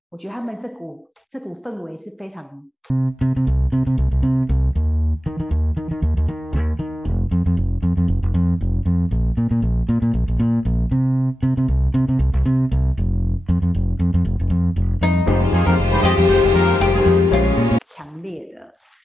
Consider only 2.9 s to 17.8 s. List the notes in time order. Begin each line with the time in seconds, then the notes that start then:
Already playing: C3
3.21 C3
3.36 C3
3.47 C2
3.72 C3
3.87 C3
3.98 C2
4.11 C2
4.23 C3
4.49 C2
4.75 D#2
5.26 D#3
5.40 D#3
5.51 D#2
5.77 D#3
5.91 D#3
6.02 D#2
6.17 D#2
6.28 D#3
6.53 D#2
6.79 D#3
7.05 F1
7.31 F2
7.46 F2
7.57 F1
7.82 F2
7.97 F2
8.08 F1
8.23 F1
8.34 F2
8.61 F1
8.86 F2
9.11 A#1
9.37 A#2
9.51 A#2
9.62 A#1
9.89 A#2
10.02 A#2
10.14 A#1
10.28 A#1
10.39 A#2
10.65 A#1
10.91 C3
11.43 C3
11.57 C3
11.68 C2
11.94 C3
12.08 C3
12.19 C2
12.34 C2
12.46 C3
12.72 C2
12.97 F1
13.49 F2
13.62 F2
13.75 F1
13.99 F2
14.14 F2
14.25 F1
14.40 F1
14.50 F2
14.76 F1
15.01 F2 D#4
15.26 F1 D#3 F3 G#3 D#4 F4 G4 G#4 C5
15.42 muted clean electric guitar stroke
15.52 F2 D#3 C4 G#4, muted clean electric guitar stroke
15.66 F2 G#3 A#3 D#4 G4 A#4 C5
15.78 F1, muted clean electric guitar stroke
15.91 G#3 D#4 G4 C5
16.03 F2 C4 G4 G#4 D#5, muted clean electric guitar stroke
16.18 F2, muted clean electric guitar stroke
16.28 F1 G#3 D#4 G4 C5
16.43 F1, muted clean electric guitar stroke
16.53 F2 F3 A#3 D#4 G4 A#4, muted clean electric guitar stroke
16.70 G#3 D#4 G4 C5
16.80 F1 G4, muted clean electric guitar stroke
16.95 D#3 G#3 C4 D#4 G4 G#4 C5
17.05 F2 G#3 D#4 G4 C5
17.20 muted clean electric guitar stroke
17.30 A#1 A#2 G#3 A#3 C#4 F4 C5 C#5
17.46 muted clean electric guitar stroke
17.56 A#2, muted clean electric guitar stroke
17.70 A#2 G#3 C#4 F4 C5